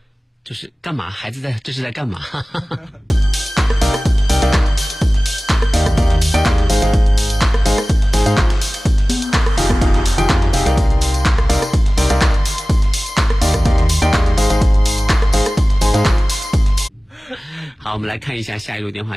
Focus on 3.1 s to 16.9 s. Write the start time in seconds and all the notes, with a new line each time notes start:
Already playing: G6
3.10 ride
3.22 closed hi-hat
3.33 open hi-hat, ride, tambourine
3.46 closed hi-hat, tambourine
3.57 kick, snare, clap, closed hi-hat, ride, tambourine
3.70 cross-stick, snare, closed hi-hat
3.81 C2 C3 D#4 A#4 D5 F5, open hi-hat, ride, tambourine
3.94 cross-stick, closed hi-hat, tambourine
4.05 kick, closed hi-hat, ride, tambourine
4.18 snare, closed hi-hat
4.29 C2 C3 D#4 A#4 D5 G5, open hi-hat, ride, tambourine
4.42 C2 C3 D#4 A#4 D5 F5, snare, closed hi-hat, tambourine
4.53 C2, kick, snare, clap, closed hi-hat, ride, tambourine
4.66 closed hi-hat
4.77 open hi-hat, ride, tambourine
4.90 closed hi-hat, tambourine
5.01 kick, closed hi-hat, ride, tambourine
5.14 snare, closed hi-hat
5.26 open hi-hat, ride, tambourine
5.38 closed hi-hat, tambourine
5.49 kick, snare, clap, closed hi-hat, ride, tambourine
5.62 cross-stick, closed hi-hat
5.73 D#2 D#3 D#4 G4 D5 F5, open hi-hat, ride, tambourine
5.86 kick, cross-stick, closed hi-hat, tambourine
5.97 D#2 D#3 D#4 G4 D5 F5, kick, closed hi-hat, ride, tambourine
6.10 snare, closed hi-hat
6.21 open hi-hat, ride, tambourine
6.34 D#2 D#3 D#4 G4 D5 G5, closed hi-hat, tambourine
6.45 D#2 D#4 F5, kick, snare, clap, closed hi-hat, ride, tambourine
6.58 snare, closed hi-hat
6.69 G#1 G#3 D#4 G#4 C5 F5, open hi-hat, ride, tambourine
6.82 G#1 G#3 D#4 G#4 C5 F5, closed hi-hat, tambourine
6.94 kick, closed hi-hat, ride, tambourine
7.06 closed hi-hat
7.17 open hi-hat, ride, tambourine
7.30 closed hi-hat, tambourine
7.41 kick, snare, clap, closed hi-hat, ride, tambourine
7.54 cross-stick, snare, closed hi-hat
7.65 G#1 G#3 D#4 G#4 C5 F5, open hi-hat, ride, tambourine
7.78 cross-stick, closed hi-hat, tambourine
7.89 kick, closed hi-hat, ride, tambourine
8.02 snare, closed hi-hat
8.13 G#1 G#3 D#4 G#4 C5 G#5, snare, open hi-hat, ride, tambourine
8.26 G#2 G#3 D#4 G#4 C5 F5, snare, closed hi-hat, tambourine
8.37 G#1 D#4 G#4 C5 F5, kick, clap, closed hi-hat, ride, tambourine
8.50 snare, closed hi-hat, ride
8.61 snare, open hi-hat, tambourine
8.74 closed hi-hat, ride, tambourine
8.85 kick, closed hi-hat, ride, tambourine, noise sweep
8.98 snare, closed hi-hat
9.09 open hi-hat, ride, tambourine, high conga
9.22 closed hi-hat, tambourine
9.33 kick, snare, clap, closed hi-hat, ride, tambourine
9.46 cross-stick, closed hi-hat
9.57 F1 F3 D#4 G4 G#4 F5, open hi-hat, ride, tambourine
9.70 kick, cross-stick, tambourine, high conga
9.81 F1 F3 D#4 G4 G#4 F5, kick, closed hi-hat, ride, tambourine
9.94 snare, closed hi-hat
10.05 open hi-hat, ride, tambourine
10.18 F1 F3 D#4 G4 G#4 G5, closed hi-hat, tambourine
10.29 F2 F3 G4 F5, kick, snare, clap, closed hi-hat, ride
10.42 snare, closed hi-hat
10.53 F1 C3 D#4 G4 G#4 F5, open hi-hat, ride, tambourine
10.66 C2 C3 D#4 A#4 D5 F5, closed hi-hat, tambourine
10.77 C6, kick, closed hi-hat, ride, tambourine
10.90 closed hi-hat
11.01 open hi-hat, ride, tambourine
11.14 closed hi-hat, tambourine
11.25 kick, snare, clap, closed hi-hat, ride
11.38 cross-stick, snare, closed hi-hat
11.49 C2 C3 D#4 A#4 D5 F5, open hi-hat, ride, tambourine
11.62 cross-stick, closed hi-hat, tambourine
11.73 kick, closed hi-hat, ride, tambourine
11.86 snare, closed hi-hat
11.97 C2 C3 D#4 A#4 D5 G5, open hi-hat, ride, tambourine
12.09 C2 C3 D#4 A#4 D5 F5, snare, closed hi-hat, tambourine
12.21 C2 D#3 D#4, kick, snare, clap, closed hi-hat, ride, tambourine
12.34 closed hi-hat
12.45 open hi-hat, ride, tambourine
12.58 closed hi-hat, tambourine
12.69 kick, closed hi-hat, ride, tambourine
12.82 snare, closed hi-hat
12.94 open hi-hat, ride, tambourine
13.06 closed hi-hat, tambourine
13.17 kick, snare, clap, closed hi-hat, ride, tambourine
13.30 cross-stick, closed hi-hat
13.41 D#2 D#3 D#4 G4 D5 F5, open hi-hat, ride, tambourine
13.54 kick, cross-stick, closed hi-hat, tambourine
13.65 D#2 D#3 D#4 G4 D5 F5, kick, closed hi-hat, ride, tambourine
13.78 snare, closed hi-hat
13.89 open hi-hat, ride, tambourine
14.02 D#2 D#3 D#4 G4 D5 G5, closed hi-hat, tambourine
14.13 D#2 G#3 D#4 G4 D5 F5, kick, snare, clap, closed hi-hat, ride, tambourine
14.26 snare, closed hi-hat
14.37 G#1 G#3 D#4 G#4 C5 F5, open hi-hat, ride, tambourine
14.50 G#1 G#3 D#4 G#4 C5 F5, closed hi-hat, tambourine
14.61 kick, closed hi-hat, ride, tambourine
14.74 closed hi-hat
14.85 open hi-hat, ride, tambourine
14.97 closed hi-hat, tambourine
15.09 kick, snare, clap, closed hi-hat, ride, tambourine
15.22 cross-stick, snare, closed hi-hat
15.33 G#1 G#3 D#4 G#4 C5 F5, open hi-hat, ride, tambourine
15.45 cross-stick, closed hi-hat, tambourine
15.57 kick, closed hi-hat, ride, tambourine
15.70 snare, closed hi-hat
15.81 G#1 G#3 D#4 G#4 C5 G#5, open hi-hat, ride, tambourine
15.94 G#2 G#3 D#4 G#4 C5 F5, snare, closed hi-hat, tambourine
16.05 G#1 D#4 G#4, kick, snare, clap, closed hi-hat, ride, tambourine
16.18 closed hi-hat
16.30 open hi-hat, ride, tambourine
16.42 closed hi-hat, tambourine
16.53 kick, closed hi-hat, ride, tambourine
16.66 snare, closed hi-hat
16.77 open hi-hat, ride, tambourine